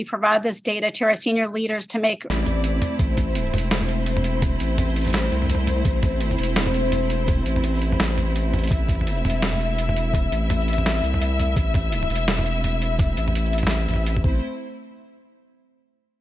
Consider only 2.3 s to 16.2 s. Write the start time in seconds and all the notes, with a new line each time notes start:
Already playing: A1 A3 C4 E4 D5
2.46 A1, closed hi-hat, mid tom, shaker
2.64 closed hi-hat
2.82 closed hi-hat, mid tom, shaker
2.99 A1 C5, kick, closed hi-hat
3.17 kick, closed hi-hat, mid tom
3.35 closed hi-hat
3.46 shaker
3.53 E1, closed hi-hat, mid tom
3.58 closed hi-hat
3.64 shaker
3.71 snare, closed hi-hat
3.81 mid tom
3.89 closed hi-hat
4.06 closed hi-hat
4.17 mid tom, shaker
4.24 closed hi-hat
4.42 kick, closed hi-hat, mid tom
4.60 A1, closed hi-hat
4.78 closed hi-hat, mid tom
4.89 shaker
4.96 closed hi-hat
5.01 closed hi-hat
5.05 closed hi-hat, mid tom, shaker
5.08 closed hi-hat
5.10 closed hi-hat
5.13 snare, closed hi-hat
5.16 closed hi-hat
5.32 C2, closed hi-hat
5.42 mid tom
5.46 mid tom
5.50 closed hi-hat, mid tom
5.55 mid tom
5.67 closed hi-hat, mid tom, shaker
5.85 A1, kick, closed hi-hat
6.03 kick, closed hi-hat, mid tom
6.20 G#1, closed hi-hat
6.31 mid tom, shaker
6.38 E1, closed hi-hat
6.43 closed hi-hat
6.49 shaker
6.56 snare, closed hi-hat
6.66 mid tom
6.74 closed hi-hat
6.92 closed hi-hat, mid tom
7.02 shaker
7.10 closed hi-hat
7.28 kick, closed hi-hat, mid tom
7.46 A1, closed hi-hat
7.56 mid tom
7.64 closed hi-hat
7.74 shaker
7.76 shaker
7.78 shaker
7.80 closed hi-hat, shaker
7.82 shaker
7.87 shaker
7.90 mid tom, shaker
7.92 shaker
8.00 A1, snare, closed hi-hat
8.18 closed hi-hat, mid tom, shaker
8.36 closed hi-hat
8.54 closed hi-hat, mid tom, shaker
8.56 closed hi-hat, shaker
8.59 shaker
8.61 closed hi-hat, shaker
8.64 shaker
8.65 closed hi-hat, shaker
8.67 shaker
8.70 A1 E5, kick, closed hi-hat, shaker
8.89 kick, closed hi-hat, mid tom
8.95 mid tom
9.01 mid tom
9.07 closed hi-hat
9.17 shaker
9.24 E1, closed hi-hat, mid tom
9.30 closed hi-hat
9.35 shaker
9.42 snare, closed hi-hat
9.53 mid tom
9.61 closed hi-hat
9.78 closed hi-hat
9.89 mid tom, shaker
9.97 closed hi-hat
10.14 kick, closed hi-hat, mid tom
10.32 A1, closed hi-hat
10.50 closed hi-hat, mid tom
10.60 shaker
10.68 closed hi-hat
10.73 closed hi-hat
10.78 mid tom, shaker
10.86 snare, closed hi-hat
11.03 C2, closed hi-hat, shaker
11.14 mid tom
11.22 closed hi-hat
11.40 closed hi-hat, mid tom, shaker
11.56 A1, kick, closed hi-hat
11.74 kick, closed hi-hat, mid tom
11.92 closed hi-hat
12.03 mid tom
12.10 E1, closed hi-hat, shaker
12.16 closed hi-hat
12.21 shaker
12.28 snare, closed hi-hat
12.39 mid tom
12.46 closed hi-hat
12.64 closed hi-hat, mid tom
12.74 shaker
12.82 closed hi-hat
12.99 kick, closed hi-hat, mid tom
13.17 A1, closed hi-hat
13.28 mid tom
13.35 closed hi-hat
13.46 shaker
13.53 closed hi-hat
13.58 closed hi-hat
13.63 snare, mid tom, shaker
13.71 closed hi-hat
13.88 A1, closed hi-hat, mid tom, shaker
13.91 mid tom, shaker
13.94 mid tom, shaker
13.96 mid tom, shaker
13.99 shaker
14.01 shaker
14.03 shaker
14.05 closed hi-hat, shaker
14.17 kick
14.24 A1 A3 C4 E4 C5, kick